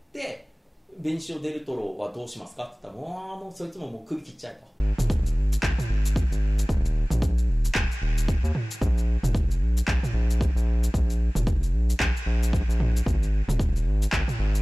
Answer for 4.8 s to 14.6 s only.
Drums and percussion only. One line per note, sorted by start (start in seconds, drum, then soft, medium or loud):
4.98 mid tom medium
4.98 cabasa medium
5.10 kick loud
5.10 cabasa medium
5.26 cabasa soft
5.53 cabasa medium
5.63 kick loud
5.63 clap medium
5.63 cabasa medium
5.79 mid tom medium
5.79 cabasa soft
6.06 cabasa medium
6.16 kick loud
6.16 cabasa medium
6.32 cabasa soft
6.59 cabasa medium
6.69 kick loud
6.69 cabasa medium
6.85 cabasa soft
7.11 mid tom medium
7.11 cabasa medium
7.22 kick loud
7.22 cabasa medium
7.38 cabasa soft
7.65 cabasa medium
7.75 kick loud
7.75 clap medium
7.75 cabasa medium
7.92 cabasa soft
8.18 cabasa medium
8.28 kick loud
8.28 cabasa medium
8.45 cabasa soft
8.55 mid tom medium
8.71 cabasa medium
8.82 kick loud
8.82 cabasa medium
8.98 cabasa soft
9.23 mid tom medium
9.23 cabasa medium
9.35 kick loud
9.35 cabasa medium
9.51 cabasa soft
9.77 cabasa medium
9.88 kick loud
9.88 clap medium
9.88 cabasa medium
10.03 mid tom medium
10.03 cabasa soft
10.31 cabasa medium
10.41 kick loud
10.41 cabasa medium
10.57 cabasa soft
10.84 cabasa medium
10.94 kick medium
10.94 cabasa medium
11.10 cabasa soft
11.35 mid tom medium
11.35 cabasa medium
11.47 kick loud
11.47 cabasa medium
11.63 cabasa soft
11.90 cabasa medium
12.00 kick medium
12.00 clap medium
12.00 cabasa medium
12.17 cabasa soft
12.43 cabasa medium
12.53 kick loud
12.53 cabasa medium
12.70 cabasa soft
12.80 mid tom medium
12.97 cabasa medium
13.06 kick loud
13.06 cabasa medium
13.23 cabasa soft
13.49 mid tom medium
13.49 cabasa medium
13.60 kick loud
13.60 cabasa medium
13.76 cabasa soft
14.02 cabasa medium
14.12 kick medium
14.12 clap medium
14.12 cabasa soft
14.28 mid tom medium
14.28 cabasa soft
14.55 cabasa medium